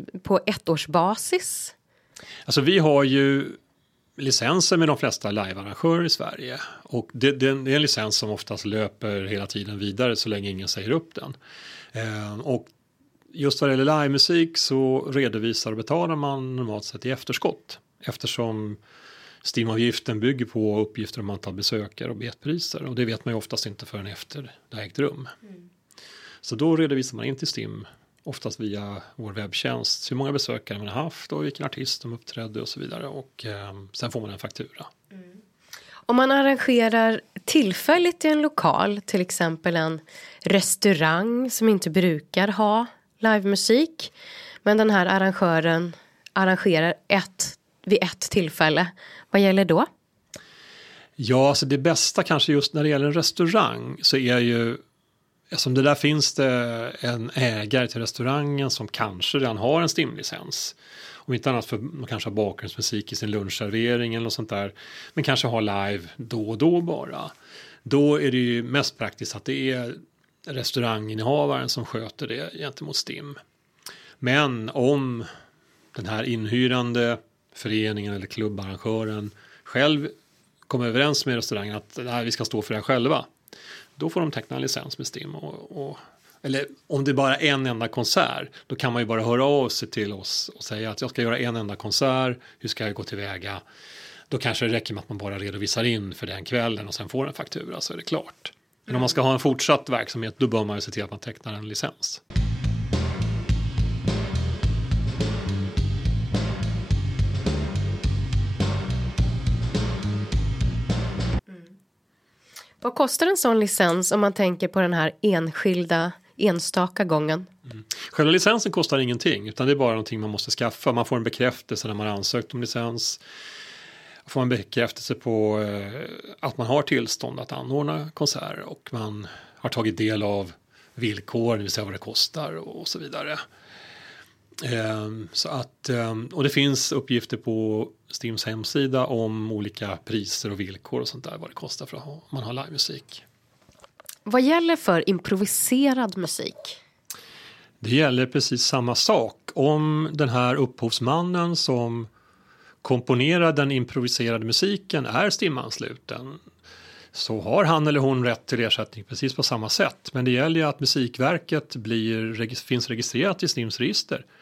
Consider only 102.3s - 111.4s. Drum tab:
RD |x-x-x-x-x-x-x-x-|x-x-x-x-x-x-x-x-|x-x-x-x-x-x-x-x-|x-x-x-x-x-x-x---|
SD |----o-------o---|---oo-------o---|---oo-------o---|---oo-------o-o-|
FT |----------------|----------------|----------------|---------------o|
BD |o-o-----o-o-----|o-o-----o-o-----|o-o-----o-o-----|o-o-----o-o-----|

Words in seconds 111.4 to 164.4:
Mm. Vad kostar en sån licens om man tänker på den här enskilda enstaka gången? Mm. Själva licensen kostar ingenting utan det är bara någonting man måste skaffa. Man får en bekräftelse när man har ansökt om licens. Får man bekräftelse på eh, att man har tillstånd att anordna konserter och man har tagit del av villkor, det vill säga vad det kostar och så vidare. Ehm, så att, ehm, och det finns uppgifter på Stims hemsida om olika priser och villkor och sånt där, vad det kostar för att ha, man har livemusik. Vad gäller för improviserad musik? Det gäller precis samma sak. Om den här upphovsmannen som komponerar den improviserade musiken är stimansluten så har han eller hon rätt till ersättning precis på samma sätt. Men det gäller ju att Musikverket blir, finns registrerat i STIMs register